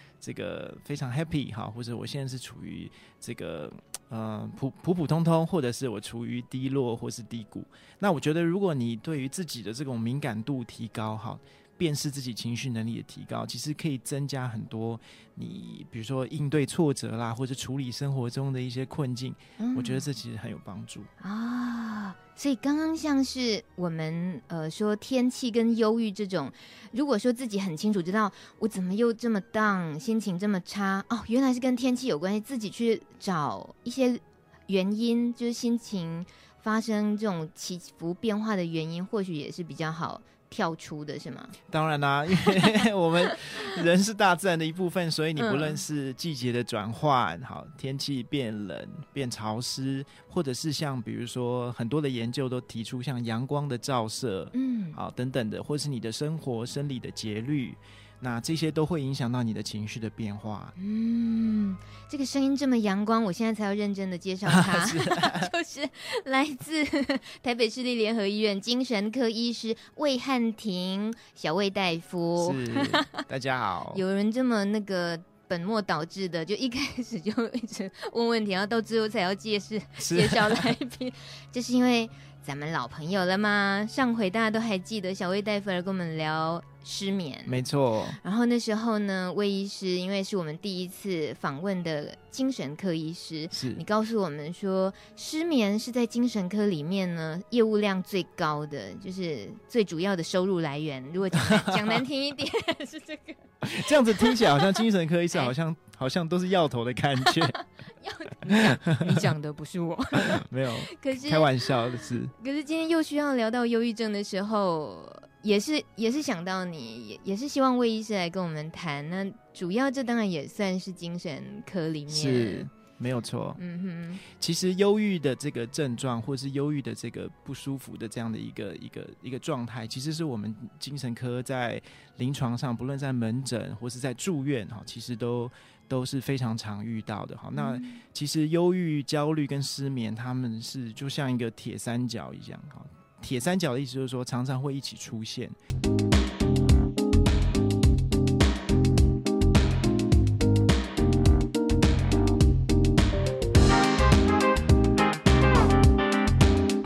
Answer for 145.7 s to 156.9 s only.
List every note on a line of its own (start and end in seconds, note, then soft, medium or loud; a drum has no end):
145.70 closed hi-hat soft
145.83 146.04 G#1 medium
145.83 146.21 G#3 medium
145.83 146.21 C4 medium
145.83 146.22 D#4 medium
145.83 146.22 G4 medium
145.83 closed hi-hat medium
145.99 closed hi-hat soft
146.12 kick loud
146.12 snare loud
146.12 clap medium
146.12 closed hi-hat medium
146.27 closed hi-hat soft
146.40 146.82 F1 medium
146.40 146.87 G#3 medium
146.40 146.87 C4 medium
146.40 146.87 D4 medium
146.40 146.87 G4 medium
146.40 closed hi-hat medium
146.56 closed hi-hat soft
146.69 kick loud
146.69 closed hi-hat loud
146.97 147.35 G#3 medium
146.97 147.35 C4 medium
146.97 147.35 D4 medium
146.97 147.36 G#4 medium
146.97 closed hi-hat medium
147.13 147.23 F1 medium
147.13 closed hi-hat soft
147.26 147.47 F1 medium
147.26 kick loud
147.26 snare loud
147.26 clap medium
147.26 closed hi-hat medium
147.42 closed hi-hat soft
147.54 147.76 G#1 medium
147.54 147.92 G#3 medium
147.54 147.92 C4 medium
147.54 147.93 D4 medium
147.54 147.93 G4 medium
147.54 closed hi-hat medium
147.70 closed hi-hat soft
147.83 148.04 F1 medium
147.83 kick loud
147.83 closed hi-hat loud
147.98 closed hi-hat soft
148.11 148.33 F1 medium
148.11 148.50 G#3 medium
148.11 148.50 C4 medium
148.11 148.50 D4 medium
148.11 148.50 G4 medium
148.11 closed hi-hat medium
148.27 closed hi-hat soft
148.40 kick loud
148.40 snare loud
148.40 clap medium
148.40 closed hi-hat medium
148.56 closed hi-hat soft
148.69 149.10 F1 medium
148.69 149.16 G#3 medium
148.69 149.16 C4 medium
148.69 149.16 D#4 medium
148.69 149.16 G4 medium
148.69 closed hi-hat medium
148.85 closed hi-hat soft
148.98 kick loud
148.98 closed hi-hat loud
149.25 149.64 G#3 medium
149.25 149.64 C4 medium
149.25 149.64 D#4 medium
149.25 149.64 G4 medium
149.25 closed hi-hat medium
149.41 149.51 F1 medium
149.41 closed hi-hat soft
149.55 149.75 F1 medium
149.55 kick loud
149.55 snare loud
149.55 clap medium
149.55 closed hi-hat medium
149.71 closed hi-hat soft
149.83 150.04 A#1 medium
149.83 150.21 G#3 medium
149.83 150.21 C4 medium
149.83 150.21 D#4 medium
149.83 150.22 F4 medium
149.83 closed hi-hat medium
149.99 closed hi-hat soft
150.12 150.33 G#1 medium
150.12 kick loud
150.12 closed hi-hat loud
150.27 closed hi-hat soft
150.40 150.61 G#1 medium
150.40 150.78 G#3 medium
150.40 150.78 C4 medium
150.40 150.79 D#4 medium
150.40 150.79 A#4 medium
150.40 closed hi-hat medium
150.56 closed hi-hat soft
150.69 kick loud
150.69 snare loud
150.69 clap medium
150.69 closed hi-hat medium
150.84 closed hi-hat soft
150.97 151.39 F1 loud
150.97 151.44 A#3 medium
150.97 151.44 D4 medium
150.97 151.44 D#4 medium
150.97 151.44 G4 medium
150.97 closed hi-hat medium
151.13 closed hi-hat soft
151.26 kick loud
151.26 closed hi-hat loud
151.41 closed hi-hat soft
151.54 151.93 A#3 medium
151.54 151.93 D4 medium
151.54 151.93 D#4 medium
151.54 151.93 A#4 medium
151.54 closed hi-hat medium
151.70 151.80 F1 medium
151.70 closed hi-hat soft
151.83 kick loud
151.83 snare loud
151.83 clap medium
151.83 closed hi-hat medium
151.99 closed hi-hat soft
152.12 152.33 G1 medium
152.12 152.50 A#3 medium
152.12 152.50 D4 medium
152.12 152.50 D#4 medium
152.12 152.50 G4 medium
152.12 closed hi-hat medium
152.27 closed hi-hat soft
152.41 152.61 F1 medium
152.41 kick loud
152.41 closed hi-hat medium
152.69 152.90 F1 medium
152.69 153.07 A#3 medium
152.69 153.07 D4 medium
152.69 153.07 D#4 medium
152.69 152.98 G4 medium
152.69 closed hi-hat medium
152.85 closed hi-hat soft
152.98 153.09 G1 medium
152.98 kick loud
152.98 snare loud
152.98 clap medium
152.98 closed hi-hat medium
153.13 153.23 F1 medium
153.13 153.26 G4 medium
153.13 153.26 D5 medium
153.26 153.41 G4 medium
153.26 153.41 C5 medium
153.26 closed hi-hat medium
153.42 153.51 G1 medium
153.42 153.69 F4 medium
153.42 153.69 A#4 medium
153.42 closed hi-hat soft
153.55 153.66 F1 loud
153.55 153.93 G#3 loud
153.55 153.93 C4 medium
153.55 153.93 D#4 medium
153.55 153.93 G4 loud
153.55 muted clean electric guitar stroke soft
153.55 kick loud
153.55 closed hi-hat loud
153.55 crash loud
153.69 153.82 D#3 medium
153.69 153.82 G#3 medium
153.69 153.81 A#3 medium
153.69 153.83 C4 medium
153.69 153.84 G4 medium
153.69 153.81 G4 medium
153.69 153.81 A#4 medium
153.83 153.98 D#3 medium
153.83 153.98 G#3 medium
153.83 153.98 C4 medium
153.83 153.97 G4 medium
153.83 closed hi-hat medium
153.98 154.08 C2 medium
153.98 154.10 G#3 medium
153.98 154.10 G4 medium
153.98 154.10 C5 medium
153.98 muted clean electric guitar stroke medium
153.98 closed hi-hat medium
154.12 154.33 F2 medium
154.12 154.50 G#3 medium
154.12 154.50 C4 medium
154.12 154.50 D#4 medium
154.12 154.50 G4 loud
154.12 muted clean electric guitar stroke soft
154.12 kick loud
154.12 snare loud
154.12 clap loud
154.12 closed hi-hat medium
154.27 154.38 D#3 medium
154.27 154.38 C4 medium
154.27 154.38 G#4 medium
154.27 muted clean electric guitar stroke soft
154.27 closed hi-hat soft
154.40 154.53 G#3 medium
154.40 154.53 G4 medium
154.40 154.53 C5 loud
154.40 closed hi-hat medium
154.56 154.65 D#2 medium
154.56 muted clean electric guitar stroke soft
154.56 closed hi-hat medium
154.69 154.90 A#1 loud
154.69 155.07 G#3 loud
154.69 155.07 C4 medium
154.69 155.07 D#4 medium
154.69 155.07 G4 loud
154.69 kick loud
154.69 closed hi-hat loud
154.84 muted clean electric guitar stroke medium
154.84 closed hi-hat soft
154.97 155.16 D#3 medium
154.97 155.10 D#3 medium
154.97 155.13 G#3 medium
154.97 155.10 C4 medium
154.97 155.12 C4 medium
154.97 155.10 G#4 loud
154.97 155.12 G#4 loud
154.97 closed hi-hat medium
155.13 muted clean electric guitar stroke soft
155.13 closed hi-hat medium
155.26 155.56 C2 loud
155.26 155.44 D#3 medium
155.26 155.53 G#3 medium
155.26 155.41 G#3 medium
155.26 155.54 C4 medium
155.26 155.41 C4 loud
155.26 155.55 D#4 medium
155.26 155.54 G4 loud
155.26 155.40 G4 loud
155.26 kick loud
155.26 snare loud
155.26 clap medium
155.26 closed hi-hat loud
155.41 155.65 G#3 loud
155.41 155.65 G4 loud
155.41 155.65 C5 loud
155.41 muted clean electric guitar stroke soft
155.41 closed hi-hat soft
155.55 155.86 F1 loud
155.55 156.24 G#3 loud
155.55 156.24 C4 medium
155.55 156.24 D4 medium
155.55 156.25 G4 loud
155.55 muted clean electric guitar stroke soft
155.55 open hi-hat medium
155.70 155.82 G#3 medium
155.70 155.83 C4 medium
155.70 155.83 D4 medium
155.70 155.83 G4 medium
155.70 closed hi-hat medium
155.83 muted clean electric guitar stroke soft
155.83 kick loud
155.83 closed hi-hat loud
155.98 156.11 G#3 medium
155.98 156.11 C4 medium
155.98 156.12 D4 medium
155.98 156.13 G4 medium
156.12 156.27 G#3 medium
156.12 156.27 C4 medium
156.12 156.27 D4 medium
156.12 156.26 G4 medium
156.12 closed hi-hat medium
156.27 156.37 F1 medium
156.27 muted clean electric guitar stroke soft
156.27 closed hi-hat medium
156.40 156.61 F2 medium
156.40 156.78 G#3 loud
156.40 156.78 C4 medium
156.40 156.79 D4 medium
156.40 156.79 G4 loud
156.40 muted clean electric guitar stroke soft
156.40 kick loud
156.40 snare loud
156.40 clap loud
156.40 closed hi-hat medium
156.55 muted clean electric guitar stroke soft
156.55 closed hi-hat soft
156.70 closed hi-hat medium